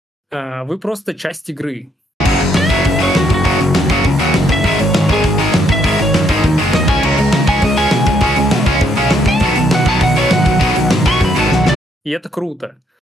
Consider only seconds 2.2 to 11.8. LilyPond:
<<
  \new Staff \with { instrumentName = "Lead electric guitar" } { \time 4/4 \key cis \mixolydian \tempo 4 = 201 r4 e''4. cis''8 fis'8 fis'8~ | fis'4. r2 e''8 | e''8 cis''4 gis'4 r4 e''8 | e''8 cis''4 dis'4 r8 dis''8 gis''8 |
ais''4. gis''8 dis''8 gis''4.~ | gis''4. r2 a''8~ | a''4 fis''8 a''8 fis''8 cis''8 fis''4~ | fis''4 r8 cis'''8 b''8 a''8 fis''8 d''8 | }
  \new Staff \with { instrumentName = "Distorted electric guitar" } { \clef bass \time 4/4 \key cis \mixolydian <fis, cis fis>8 <fis, cis>8 <fis, cis>8 <fis, cis fis>8 <fis, cis>8 <fis, cis fis>8 <fis, cis>8 <fis, cis>8 | <fis, cis fis>8 <fis, cis>8 <fis, cis>8 <fis, cis fis>8 <fis, cis>8 <fis, cis fis>8 <fis, cis>8 <fis, cis>8 | <gis, dis gis>8 <gis, dis>8 <gis, dis>8 <gis, dis gis>8 <gis, dis>8 <gis, dis gis>8 <gis, dis>8 <gis, dis>8 | <gis, dis gis>8 <gis, dis>8 <gis, dis>8 <gis, dis gis>8 <gis, dis>8 <gis, dis gis>8 <gis, dis>8 <cis gis cis'>8 |
<cis gis cis'>8 <cis gis>8 <cis gis>8 <cis gis cis'>8 <cis gis>8 <cis gis cis'>8 <cis gis>8 <cis gis>8 | <cis gis cis'>8 <cis gis>8 <cis gis>8 <cis gis cis'>8 <cis gis>8 <cis gis cis'>8 <cis gis>8 <cis gis>8 | <b, fis b>8 <b, fis>8 <b, fis>8 <b, fis b>8 <b, fis>8 <b, fis b>8 <b, fis>8 <b, fis>8 | <b, fis b>8 <b, fis>8 <b, fis>8 <b, fis b>8 <b, fis>8 <b, fis b>8 <b, fis>8 <b, fis>8 | }
  \new Staff \with { instrumentName = "Overdriven electric guitar" } { \clef bass \time 4/4 \key cis \mixolydian <fis, cis fis>8 <fis, cis>8 <fis, cis>8 <fis, cis fis>8 <fis, cis>8 <fis, cis fis>8 <fis, cis>8 <fis, cis>8 | <fis, cis fis>8 <fis, cis>8 <fis, cis>8 <fis, cis fis>8 <fis, cis>8 <fis, cis fis>8 <fis, cis>8 <fis, cis>8 | <gis, dis gis>8 <gis, dis>8 <gis, dis>8 <gis, dis gis>8 <gis, dis>8 <gis, dis gis>8 <gis, dis>8 <gis, dis>8 | <gis, dis gis>8 <gis, dis>8 <gis, dis>8 <gis, dis gis>8 <gis, dis>8 <gis, dis gis>8 <gis, dis>8 <cis gis cis'>8 |
<cis gis cis'>8 <cis gis>8 <cis gis>8 <cis gis cis'>8 <cis gis>8 <cis gis cis'>8 <cis gis>8 <cis gis>8 | <cis gis cis'>8 <cis gis>8 <cis gis>8 <cis gis cis'>8 <cis gis>8 <cis gis cis'>8 <cis gis>8 <cis gis>8 | <b, dis fis>8 <b, dis>8 <b, dis>8 <b, dis fis>8 <b, dis>8 <b, dis fis>8 <b, dis>8 <b, dis>8 | <b, dis fis>8 <b, dis>8 <b, dis>8 <b, dis fis>8 <b, dis>8 <b, dis fis>8 <b, dis>8 <b, dis>8 | }
  \new Staff \with { instrumentName = "Picked electric bass" } { \clef bass \time 4/4 \key cis \mixolydian fis,,8 fis,,8 fis,8 fis,,8 fis,,4 dis,8 fis,,8 | fis,,8 fis,,8 dis,8 fis,,8 cis,8 dis,8 fis,,8 fis,,8 | gis,,8 gis,,8 gis,8 gis,,8 gis,,4 fis,8 gis,,8 | gis,,8 gis,,8 fis,8 gis,,8 dis,8 fis,,8 dis,8 cis,8 |
cis,8 cis,8 cis8 cis,8 cis,4 b,8 cis,8 | cis,8 cis,8 b,8 cis,8 gis,8 b,,8 cis,8 cis,8 | b,,8 b,,8 b,8 b,,8 b,,4 gis,8 b,,8 | b,,8 b,,8 gis,8 b,,8 fis,8 gis,,8 b,,8 cis,8 | }
  \new DrumStaff \with { instrumentName = "Drums" } \drummode { \time 4/4 <cymc bd>8 hho8 <hho sn>8 <hho bd>8 <hho bd>8 hho8 <hho sn>8 <hho bd>8 | <hho bd>8 hho8 <hho sn>8 <hho bd>8 <hho bd>8 hho8 <hho sn>8 <hho bd>8 | <hho bd>8 hho8 <hho sn>8 <hho bd>8 <hho bd>8 hho8 <hho sn>8 <hho bd>8 | <hho bd>8 hho8 <hho sn>8 <hho bd>8 <hho bd>8 hho8 <hho sn>8 <hho bd>8 |
cymc8 hho8 <hho sn>8 <hho bd>8 <hho bd>8 hho8 <hho sn>8 <hho bd>8 | <hho bd>8 hho8 <hho sn>8 <hho bd>8 <hho bd>8 hho8 <hho sn>8 <hho bd>8 | <hho bd>8 hho8 <hho sn>8 <hho bd>8 <hho bd>8 hho8 <hho sn>8 <hho bd>8 | <hho bd>8 hho8 <hho sn>8 <hho bd>8 <hho bd>8 hho8 sn8 sn8 | }
>>